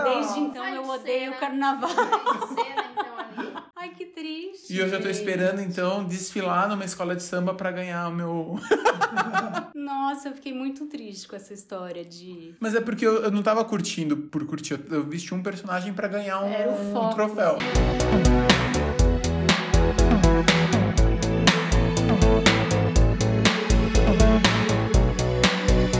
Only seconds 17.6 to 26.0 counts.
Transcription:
Already playing: D3 B3 F#4
17.75 B1, kick, closed hi-hat
18.00 B1, closed hi-hat
18.12 mid tom
18.25 B2, kick, closed hi-hat
18.49 B1, snare, closed hi-hat
18.74 D2, closed hi-hat
18.99 E2 E3 G#3 F#4, kick, closed hi-hat
19.24 E2, closed hi-hat
19.49 snare, closed hi-hat
19.73 E2, kick, closed hi-hat
19.98 E2, kick, closed hi-hat
20.11 mid tom
20.23 E3, kick, closed hi-hat
20.48 E2, snare, closed hi-hat
20.73 G#1, closed hi-hat, mid tom
20.97 A1 B3 A4, kick, closed hi-hat
21.22 A1, closed hi-hat
21.47 snare, closed hi-hat
21.72 A1, kick, closed hi-hat
21.97 A1, closed hi-hat
22.09 mid tom
22.22 A2, kick, closed hi-hat
22.46 A1, snare, closed hi-hat
22.71 G#1, closed hi-hat
22.96 A1 F#3 A3 G#4, kick, closed hi-hat
23.21 A1, closed hi-hat
23.45 snare, closed hi-hat
23.70 A1, kick, closed hi-hat
23.95 A1, kick, closed hi-hat
24.07 mid tom
24.20 A2, kick, closed hi-hat
24.44 A1, snare, closed hi-hat
24.69 A1, closed hi-hat
24.94 B1 D4 B4, kick, closed hi-hat
25.19 B1, closed hi-hat
25.44 snare, closed hi-hat
25.68 B1, kick, closed hi-hat
25.93 B1, closed hi-hat

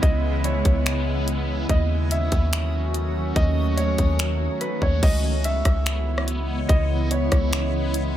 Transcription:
Already playing: C#3 E3 G#3 B3 E4 C#5
0.02 C#2 D#5, kick, closed hi-hat
0.44 C#5, closed hi-hat
0.65 C#2, kick, closed hi-hat
0.86 finger snap, closed hi-hat
1.28 closed hi-hat
1.69 D#2 D#3 F#3 A3 C#4 F#4 D#5 D#6, kick, closed hi-hat
2.11 E5, closed hi-hat
2.32 D#2, kick, closed hi-hat
2.53 finger snap, closed hi-hat
2.94 closed hi-hat
3.36 D#2 D#5, kick, closed hi-hat
3.77 C#5, closed hi-hat
3.98 D#2, kick, closed hi-hat
4.19 finger snap, closed hi-hat
4.61 B4, closed hi-hat
4.82 D#2 C#5, kick
5.03 C#2 C#3 E3 G#3 B3 E4 C#5 D#5, kick, closed hi-hat, crash
5.44 E5, closed hi-hat
5.65 C#2, kick, cross-stick, closed hi-hat
5.86 finger snap, closed hi-hat
6.18 cross-stick
6.28 closed hi-hat
6.69 C#2 D#5, kick, closed hi-hat
7.11 C#5, closed hi-hat
7.32 C#2, kick, cross-stick, closed hi-hat
7.53 finger snap, closed hi-hat
7.94 closed hi-hat

